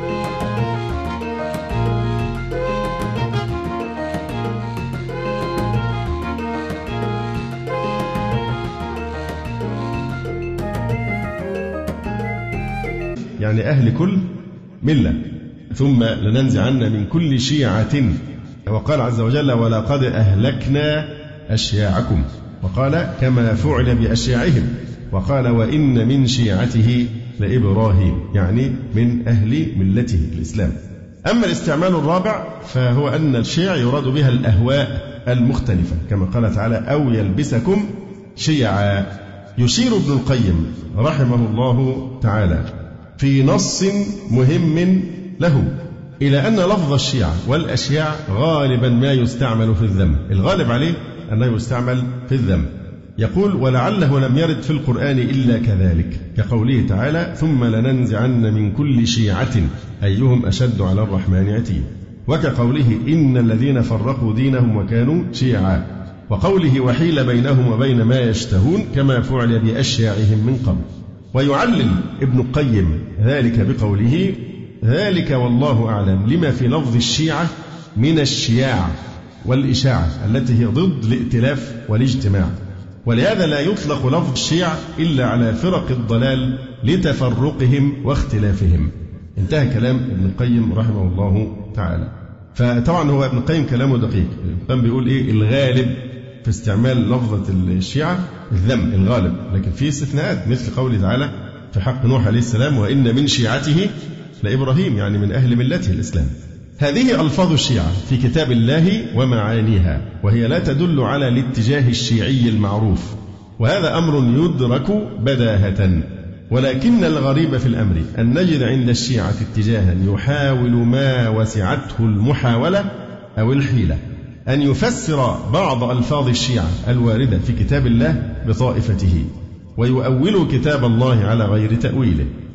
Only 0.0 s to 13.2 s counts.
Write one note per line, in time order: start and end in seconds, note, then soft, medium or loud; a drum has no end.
0.00 0.35 F1 medium
0.00 0.54 G#4 medium
0.00 0.54 C5 loud
0.09 0.23 G#3 medium
0.09 0.23 G#4 medium
0.09 0.23 G#5 medium
0.09 high conga soft
0.09 claves medium
0.24 0.39 F3 medium
0.24 0.39 F4 medium
0.24 0.39 F5 medium
0.24 cowbell medium
0.24 high conga loud
0.24 short guiro medium
0.40 0.86 A#1 loud
0.40 0.54 G#3 medium
0.40 0.55 G#4 medium
0.40 0.55 G#5 medium
0.40 cowbell medium
0.40 high conga loud
0.40 short guiro medium
0.57 0.70 A#3 medium
0.57 0.73 F4 medium
0.57 0.70 A#4 medium
0.57 0.74 A#4 loud
0.57 0.70 A#5 medium
0.57 cowbell loud
0.57 high conga soft
0.57 low conga medium
0.57 long guiro medium
0.57 claves medium
0.73 1.00 F4 medium
0.73 0.90 F4 medium
0.73 0.90 G#4 loud
0.73 1.00 F5 medium
0.73 1.00 F6 medium
0.73 high conga soft
0.89 1.65 D#2 medium
0.89 1.06 C#4 medium
0.89 1.06 F4 medium
0.89 cowbell medium
0.89 high conga medium
0.89 short guiro medium
1.05 1.32 A#3 medium
1.05 1.14 C#4 medium
1.05 1.14 F4 loud
1.05 1.32 A#4 medium
1.05 1.32 A#5 medium
1.05 cowbell medium
1.05 high conga medium
1.05 short guiro medium
1.21 1.67 A#3 medium
1.21 1.67 D#4 loud
1.21 cowbell loud
1.21 high conga soft
1.21 long guiro medium
1.21 claves medium
1.38 1.65 D#3 medium
1.38 1.65 D#4 medium
1.38 1.65 D#5 medium
1.38 high conga soft
1.53 cowbell medium
1.53 high conga loud
1.53 short guiro medium
1.69 2.16 A#1 loud
1.69 1.83 A#3 medium
1.69 2.35 F4 medium
1.69 2.35 G#4 loud
1.69 1.83 A#4 medium
1.69 1.84 A#5 medium
1.69 cowbell medium
1.69 high conga soft
1.69 short guiro medium
1.69 claves medium
1.86 1.99 G#3 medium
1.86 2.00 G#4 medium
1.86 2.00 G#5 medium
1.86 cowbell loud
1.86 long guiro medium
2.03 2.29 A#3 medium
2.03 2.29 A#4 medium
2.03 2.30 A#5 medium
2.03 high conga soft
2.18 2.94 F1 medium
2.18 cowbell medium
2.18 high conga medium
2.18 short guiro medium
2.18 claves medium
2.35 2.49 F4 medium
2.35 2.49 F5 medium
2.35 2.49 F6 medium
2.35 cowbell medium
2.35 short guiro medium
2.51 2.65 F3 medium
2.51 2.65 F4 medium
2.51 3.13 G#4 medium
2.51 3.12 C5 loud
2.51 2.65 F5 medium
2.51 cowbell loud
2.51 high conga soft
2.51 long guiro medium
2.67 2.81 G#3 medium
2.67 2.81 G#4 medium
2.67 2.82 G#5 medium
2.67 high conga soft
2.67 claves medium
2.83 2.97 F3 medium
2.83 2.97 F4 medium
2.83 2.97 F5 loud
2.83 cowbell medium
2.83 high conga loud
2.83 short guiro medium
3.00 3.45 A#1 loud
3.00 3.13 G#3 medium
3.00 3.13 G#4 medium
3.00 3.14 G#5 medium
3.00 cowbell medium
3.00 high conga loud
3.00 short guiro medium
3.15 3.28 A#3 medium
3.15 3.24 F4 medium
3.15 3.29 A#4 medium
3.15 3.24 A#4 loud
3.15 3.29 A#5 medium
3.15 cowbell loud
3.15 high conga soft
3.15 low conga medium
3.15 long guiro medium
3.15 claves medium
3.31 3.58 F4 medium
3.31 3.41 F4 medium
3.31 3.40 G#4 loud
3.31 3.58 F5 medium
3.31 3.58 F6 medium
3.31 high conga soft
3.31 low conga medium
3.48 4.23 D#2 medium
3.48 3.65 C#4 medium
3.48 3.64 F4 medium
3.48 cowbell medium
3.48 high conga medium
3.48 short guiro medium
3.64 3.91 A#3 medium
3.64 3.81 C#4 medium
3.64 3.81 F4 loud
3.64 3.91 A#4 medium
3.64 3.91 A#5 medium
3.64 cowbell medium
3.64 high conga medium
3.64 short guiro medium
3.80 4.30 D#4 medium
3.80 cowbell loud
3.80 high conga soft
3.80 long guiro medium
3.80 claves medium
3.84 4.31 A#3 medium
3.96 4.23 D#3 medium
3.96 4.23 D#4 medium
3.96 4.23 D#5 loud
3.96 high conga soft
4.12 cowbell medium
4.12 high conga loud
4.12 short guiro medium
4.29 4.74 A#1 loud
4.29 4.42 A#3 medium
4.29 4.66 F4 medium
4.29 4.65 G#4 medium
4.29 4.42 A#4 medium
4.29 4.43 A#5 medium
4.29 cowbell medium
4.29 high bongo medium
4.29 high conga soft
4.29 short guiro medium
4.29 claves medium
4.45 4.58 G#3 medium
4.45 4.58 G#4 medium
4.45 4.59 G#5 medium
4.45 cowbell loud
4.45 high conga soft
4.45 long guiro medium
4.61 4.88 A#3 medium
4.61 4.88 A#4 medium
4.61 4.88 A#5 medium
4.61 high conga soft
4.77 5.52 F1 medium
4.77 cowbell medium
4.77 low bongo loud
4.77 high conga medium
4.77 short guiro medium
4.77 claves medium
4.93 5.07 F4 medium
4.93 5.07 F5 medium
4.93 5.07 F6 medium
4.93 cowbell medium
4.93 low bongo medium
4.93 high conga medium
4.93 short guiro medium
5.09 5.23 F3 medium
5.09 5.23 F4 medium
5.09 5.71 G#4 medium
5.09 5.70 C5 loud
5.09 5.23 F5 medium
5.09 cowbell loud
5.09 high conga soft
5.09 long guiro medium
5.25 5.38 G#3 medium
5.25 5.39 G#4 medium
5.25 5.39 G#5 medium
5.25 high conga soft
5.25 claves medium
5.40 5.54 F3 medium
5.40 5.54 F4 medium
5.40 5.54 F5 medium
5.40 cowbell medium
5.40 high conga loud
5.40 short guiro medium
5.56 6.03 A#1 loud
5.56 5.70 G#3 medium
5.56 5.70 G#4 medium
5.56 5.70 G#5 medium
5.56 cowbell medium
5.56 high conga loud
5.56 short guiro medium
5.73 5.87 A#3 medium
5.73 5.91 F4 medium
5.73 5.87 A#4 medium
5.73 5.91 A#4 loud
5.73 5.87 A#5 medium
5.73 cowbell loud
5.73 high conga soft
5.73 low conga medium
5.73 long guiro medium
5.73 claves medium
5.89 6.16 F4 medium
5.89 6.06 F4 medium
5.89 6.06 G#4 loud
5.89 6.16 F5 medium
5.89 6.17 F6 medium
5.89 high conga soft
6.06 6.81 D#2 medium
6.06 6.23 C#4 medium
6.06 6.22 F4 loud
6.06 cowbell medium
6.06 high conga medium
6.06 short guiro medium
6.22 6.48 A#3 medium
6.22 6.31 C#4 medium
6.22 6.31 F4 loud
6.22 6.48 A#4 medium
6.22 6.49 A#5 medium
6.22 cowbell medium
6.22 high conga medium
6.22 short guiro medium
6.38 6.85 A#3 medium
6.38 6.84 D#4 loud
6.38 cowbell loud
6.38 high conga soft
6.38 long guiro medium
6.38 claves medium
6.54 6.81 D#3 medium
6.54 6.81 D#4 loud
6.54 6.81 D#5 medium
6.54 high conga soft
6.70 cowbell medium
6.70 high conga loud
6.70 short guiro medium
6.86 7.32 A#1 loud
6.86 6.99 A#3 medium
6.86 7.48 F4 medium
6.86 7.48 G#4 loud
6.86 7.00 A#4 medium
6.86 7.00 A#5 medium
6.86 cowbell medium
6.86 high conga soft
6.86 short guiro medium
6.86 claves medium
7.02 7.15 G#3 medium
7.02 7.16 G#4 medium
7.02 7.16 G#5 medium
7.02 cowbell loud
7.02 high conga soft
7.02 long guiro medium
7.18 7.45 A#3 medium
7.18 7.45 A#4 medium
7.18 7.45 A#5 medium
7.18 high conga soft
7.34 8.10 F1 medium
7.34 cowbell medium
7.34 high conga medium
7.34 short guiro medium
7.34 claves medium
7.51 7.65 F4 medium
7.51 7.65 F5 medium
7.51 7.65 F6 medium
7.51 cowbell medium
7.51 short guiro medium
7.67 7.81 F3 medium
7.67 7.81 F4 medium
7.67 8.29 G#4 medium
7.67 8.29 C5 loud
7.67 7.81 F5 medium
7.67 cowbell loud
7.67 high conga soft
7.67 long guiro medium
7.84 7.97 G#3 medium
7.84 7.97 G#4 medium
7.84 7.97 G#5 medium
7.84 high conga soft
7.84 claves medium
7.99 8.13 F3 medium
7.99 8.13 F4 loud
7.99 8.13 F5 medium
7.99 cowbell medium
7.99 high conga loud
7.99 short guiro medium
8.15 8.61 A#1 loud
8.15 8.29 G#3 medium
8.15 8.29 G#4 medium
8.15 8.30 G#5 medium
8.15 cowbell medium
8.15 high conga loud
8.15 short guiro medium
8.31 8.46 A#3 medium
8.31 8.48 F4 medium
8.31 8.46 A#4 medium
8.31 8.49 A#4 loud
8.31 8.46 A#5 medium
8.31 cowbell loud
8.31 high conga soft
8.31 low conga loud
8.31 claves medium
8.48 8.75 F4 medium
8.48 8.65 F4 medium
8.48 8.65 G#4 loud
8.48 8.75 F5 medium
8.48 8.75 F6 medium
8.48 high conga soft
8.48 low conga medium
8.64 9.40 D#2 medium
8.64 8.96 F4 medium
8.64 8.96 G#4 medium
8.64 cowbell medium
8.64 high conga medium
8.64 short guiro medium
8.80 9.07 A#3 medium
8.80 9.07 A#4 medium
8.80 9.07 A#5 medium
8.80 cowbell medium
8.80 high conga medium
8.80 short guiro medium
8.96 9.43 A#3 medium
8.96 9.46 D#4 medium
8.96 cowbell loud
8.96 high conga soft
8.96 long guiro medium
8.96 claves medium
9.13 9.39 D#3 medium
9.13 9.40 D#4 medium
9.13 9.40 D#5 medium
9.13 high conga soft
9.29 cowbell medium
9.29 high conga loud
9.29 short guiro medium
9.45 9.90 A#1 loud
9.45 9.59 A#3 medium
9.45 9.59 A#4 medium
9.45 9.59 A#5 medium
9.45 cowbell medium
9.45 high conga soft
9.45 short guiro medium
9.45 claves medium
9.61 9.75 G#3 medium
9.61 10.07 C#4 medium
9.61 10.08 F4 medium
9.61 9.75 G#4 medium
9.61 9.75 G#5 medium
9.61 cowbell loud
9.61 high conga soft
9.61 long guiro medium
9.78 10.05 A#3 medium
9.78 10.05 A#4 medium
9.78 10.05 A#5 medium
9.78 high conga soft
9.93 10.69 F1 medium
9.93 cowbell medium
9.93 high conga medium
9.93 short guiro medium
9.93 claves medium
10.09 10.24 F4 medium
10.09 10.24 F5 medium
10.09 10.24 F6 medium
10.09 cowbell medium
10.09 high conga medium
10.09 short guiro medium
10.25 10.53 F3 medium
10.25 10.53 F4 medium
10.25 10.54 F5 medium
10.25 cowbell loud
10.25 high conga soft
10.42 high conga soft
10.42 claves medium
10.58 10.73 G#3 medium
10.58 10.73 G#4 medium
10.58 10.94 D#5 medium
10.58 10.73 G#5 medium
10.58 cowbell medium
10.58 high conga loud
10.74 11.19 A#1 medium
10.74 11.02 A#3 medium
10.74 11.02 A#4 medium
10.74 11.02 A#5 medium
10.74 cowbell medium
10.74 high conga loud
10.89 11.26 F5 loud
10.89 cowbell loud
10.89 high conga soft
10.89 low conga medium
10.89 claves medium
11.07 11.21 G#3 medium
11.07 11.21 G#4 medium
11.07 11.21 G#5 medium
11.07 high conga soft
11.22 11.98 D#2 medium
11.22 11.36 F4 medium
11.22 11.42 D#5 medium
11.22 11.37 F5 medium
11.22 11.37 F6 medium
11.22 cowbell medium
11.22 high conga medium
11.38 11.66 G3 medium
11.38 11.67 G4 medium
11.38 11.89 C#5 medium
11.38 11.67 G5 medium
11.38 cowbell medium
11.38 high conga medium
11.55 cowbell loud
11.55 high conga soft
11.55 claves medium
11.73 11.86 D#4 medium
11.73 11.86 D#5 medium
11.73 11.86 D#6 medium
11.73 high conga soft
11.87 12.02 A#3 medium
11.87 12.02 A#4 medium
11.87 12.02 A#5 medium
11.87 cowbell medium
11.87 high conga loud
12.04 12.50 A#1 medium
12.04 12.31 G#3 medium
12.04 12.31 G#4 medium
12.04 12.32 G#5 medium
12.04 cowbell medium
12.04 high conga soft
12.04 claves medium
12.19 12.55 F5 medium
12.19 cowbell loud
12.19 high conga soft
12.37 12.50 F4 medium
12.37 12.50 F5 medium
12.37 12.50 F6 medium
12.37 high conga soft
12.52 13.15 F1 medium
12.52 12.80 G#3 medium
12.52 12.80 G#4 medium
12.52 12.80 F5 medium
12.52 12.87 G5 loud
12.52 cowbell medium
12.52 high conga medium
12.52 claves medium
12.68 cowbell medium
12.84 13.12 F3 medium
12.84 13.12 F4 medium
12.84 13.12 F5 medium
12.84 13.02 F5 medium
12.84 cowbell loud
12.84 high conga soft
13.00 13.15 D#5 medium
13.00 high conga soft
13.00 claves medium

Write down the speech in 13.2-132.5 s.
يعني أهل كل ملة. ثم لننزعن من كل شيعة. وقال عز وجل ولقد أهلكنا أشياعكم. وقال كما فعل بأشياعهم. وقال وإن من شيعته لإبراهيم. يعني من أهل ملته الإسلام. أما الاستعمال الرابع فهو أن الشيع يراد بها الأهواء المختلفة كما قال تعالى أو يلبسكم شيعا. يشير ابن القيم رحمه الله تعالى في نص مهم له إلى أن لفظ الشيعة والأشياع غالبا ما يستعمل في الذم. الغالب عليه أنه يستعمل في الذم. يقول ولعله لم يرد في القرآن إلا كذلك. كقوله تعالى ثم لننزعن من كل شيعة. أيهم أشد على الرحمن عتيا وكقوله إن الذين فرقوا دينهم وكانوا شيعا. وقوله وحيل بينهم وبين ما يشتهون كما فعل بأشياعهم من قبل. ويعلل ابن القيم ذلك بقوله ذلك والله أعلم لما في لفظ الشيعة من الشياع والإشاعة التي هي ضد الائتلاف والاجتماع. ولهذا لا يطلق لفظ الشيع إلا على فرق الضلال لتفرقهم واختلافهم. انتهى كلام ابن القيم رحمه الله تعالى. فطبعا هو ابن القيم كلامه دقيق. ابن القيم بيقول إيه؟ الغالب. في استعمال لفظة الشيعة الذم الغالب. لكن في استثناءات مثل قوله تعالى في حق نوح عليه السلام وإن من شيعته لإبراهيم يعني من أهل ملته الإسلام. هذه ألفاظ الشيعة في كتاب الله ومعانيها وهي لا تدل على الاتجاه الشيعي المعروف وهذا أمر يدرك بداهة. ولكن الغريب في الأمر أن نجد عند الشيعة اتجاها يحاول ما وسعته المحاولة أو الحيلة أن يفسر بعض ألفاظ الشيعة الواردة في كتاب الله بطائفته ويؤول كتاب الله على غير تأويله.